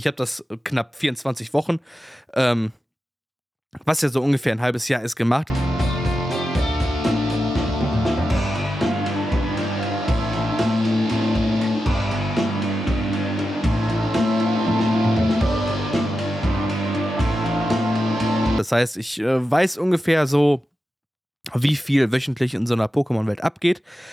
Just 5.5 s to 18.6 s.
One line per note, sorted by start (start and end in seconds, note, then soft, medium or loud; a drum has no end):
5.50 5.70 C2 medium
5.50 5.79 F2 medium
5.50 5.75 A4 medium
5.50 8.28 A4 medium
5.50 6.52 C5 medium
5.50 6.53 F5 medium
5.50 6.52 C6 medium
5.54 5.80 C3 medium
5.54 5.82 F3 medium
5.54 closed hi-hat medium
5.79 6.41 F2 medium
5.79 6.28 F2 medium
5.79 6.31 C3 medium
5.79 6.31 F4 medium
5.79 kick loud
5.79 closed hi-hat loud
5.83 6.32 F3 medium
6.05 kick medium
6.05 closed hi-hat medium
6.30 6.54 F2 medium
6.30 6.55 C3 loud
6.30 6.56 F3 loud
6.30 6.54 G4 medium
6.30 closed hi-hat medium
6.54 6.96 D2 loud
6.54 7.04 D3 medium
6.54 7.07 A3 medium
6.54 8.05 A4 medium
6.54 8.31 E5 medium
6.54 8.30 F5 medium
6.54 8.30 D6 medium
6.54 kick loud
6.54 closed hi-hat loud
6.59 7.08 D4 loud
6.80 kick medium
6.80 snare soft
6.80 closed hi-hat medium
7.04 7.47 A1 medium
7.04 7.54 D3 medium
7.04 7.33 A3 medium
7.04 snare loud
7.04 closed hi-hat loud
7.09 7.30 D4 medium
7.30 7.57 D4 medium
7.30 closed hi-hat medium
7.35 7.55 A3 medium
7.55 8.17 D2 medium
7.55 8.05 D3 medium
7.55 8.06 A3 medium
7.55 8.08 D4 medium
7.55 kick loud
7.55 snare medium
7.68 kick medium
7.81 mid tom medium
7.93 mid tom medium
8.05 8.30 D3 medium
8.05 8.31 A3 loud
8.05 8.32 D4 loud
8.05 snare loud
8.18 floor tom medium
8.30 8.72 G1 loud
8.30 9.58 G2 medium
8.30 8.66 D3 medium
8.30 8.66 G3 medium
8.30 8.66 B3 medium
8.30 kick loud
8.30 crash loud
8.55 9.83 D3 medium
8.55 ride medium
8.81 9.24 G2 medium
8.81 9.82 G3 medium
8.81 9.09 F4 medium
8.81 snare loud
8.81 ride loud
9.03 9.56 D4 medium
9.03 9.19 G4 medium
9.03 snare soft
9.03 ride medium
9.16 9.30 A4 medium
9.28 9.57 B4 loud
9.32 9.94 G2 medium
9.32 10.09 B3 medium
9.32 kick loud
9.32 snare soft
9.32 ride loud
9.52 9.79 G4 loud
9.57 10.09 D4 medium
9.57 snare soft
9.57 ride medium
9.79 10.09 G3 medium
9.79 10.05 F4 medium
9.79 ride medium
10.04 10.80 E3 medium
10.04 10.80 A3 soft
10.04 10.78 E4 medium
10.08 10.50 A1 loud
10.08 11.36 A2 medium
10.08 10.81 C4 medium
10.08 kick loud
10.08 ride loud
10.33 11.61 E3 medium
10.33 snare soft
10.33 ride medium
10.59 11.01 A2 medium
10.59 11.61 A3 medium
10.59 snare loud
10.59 ride loud
10.85 11.34 E4 medium
10.85 snare soft
10.85 ride medium
11.09 11.72 A2 medium
11.09 11.33 E3 soft
11.09 11.33 A3 soft
11.09 11.86 C4 medium
11.09 11.33 C4 medium
11.09 snare soft
11.09 ride medium
11.35 11.86 E4 medium
11.35 kick medium
11.35 ride medium
11.61 11.87 A3 medium
11.61 ride medium
11.85 12.27 G1 loud
11.85 13.13 G2 medium
11.85 12.19 D3 medium
11.85 12.20 G3 soft
11.85 12.20 B3 medium
11.85 kick loud
11.85 crash loud
12.11 13.38 D3 medium
12.11 ride medium
12.36 12.78 G2 medium
12.36 13.37 G3 medium
12.36 snare loud
12.36 ride loud
12.61 13.11 D4 medium
12.61 snare soft
12.61 ride medium
12.85 13.49 G2 medium
12.85 13.63 B3 medium
12.85 kick loud
12.85 ride loud
13.12 13.63 D4 medium
13.12 ride medium
13.38 13.64 G3 medium
13.38 ride medium
13.64 14.05 A1 loud
13.64 14.91 A2 medium
13.64 14.91 E3 medium
13.64 14.92 A3 medium
13.64 14.92 C4 medium
13.64 kick loud
13.64 ride loud
13.88 15.15 E3 medium
13.88 ride medium
14.14 14.56 A2 medium
14.14 15.16 A3 medium
14.14 snare loud
14.14 ride loud
14.20 14.43 E4 medium
14.40 14.90 E4 medium
14.40 ride medium
14.45 14.55 F4 medium
14.56 14.67 G4 medium
14.65 15.28 A2 medium
14.65 15.41 C4 medium
14.65 14.90 A4 loud
14.65 high tom medium
14.80 snare medium
14.91 15.14 E3 medium
14.91 15.15 A3 soft
14.91 15.15 C4 medium
14.91 15.42 E4 medium
14.91 15.18 F4 medium
15.04 mid tom medium
15.16 15.42 A3 medium
15.16 15.42 E4 medium
15.16 floor tom loud
15.29 snare medium
15.40 15.82 G1 loud
15.40 16.69 G2 medium
15.40 15.74 D3 medium
15.40 15.75 G3 soft
15.40 15.75 B3 medium
15.40 16.13 D4 medium
15.40 kick loud
15.40 crash loud
15.67 16.94 D3 medium
15.67 ride medium
15.92 16.34 G2 medium
15.92 16.94 G3 medium
15.92 snare loud
15.92 ride medium
16.18 16.68 D4 medium
16.18 ride medium
16.42 17.05 G2 medium
16.42 16.65 D3 medium
16.42 16.65 G3 soft
16.42 16.66 B3 medium
16.42 17.19 B3 medium
16.42 16.68 C4 medium
16.42 kick loud
16.42 ride medium
16.69 16.81 B3 medium
16.69 17.19 D4 medium
16.69 ride medium
16.83 16.94 C4 medium
16.93 17.20 G3 medium
16.93 17.19 D4 medium
16.93 ride medium
17.17 17.60 A1 loud
17.17 18.46 A2 medium
17.17 18.59 A3 medium
17.17 18.59 C4 medium
17.17 17.45 E4 medium
17.17 kick loud
17.17 ride loud
17.44 18.59 E3 medium
17.44 17.96 F4 medium
17.44 ride medium
17.69 18.11 A2 medium
17.69 18.59 A3 medium
17.69 snare loud
17.69 ride loud
17.92 18.45 E4 medium
17.92 18.17 G4 medium
17.92 ride medium
18.19 18.59 A2 medium
18.19 18.59 C4 medium
18.19 18.44 A4 medium
18.19 ride loud
18.44 18.59 E4 medium
18.44 18.59 B4 loud
18.44 kick medium
18.44 ride medium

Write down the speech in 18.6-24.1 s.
Das heißt, ich äh, weiß ungefähr so, wie viel wöchentlich in so einer Pokémon-Welt abgeht.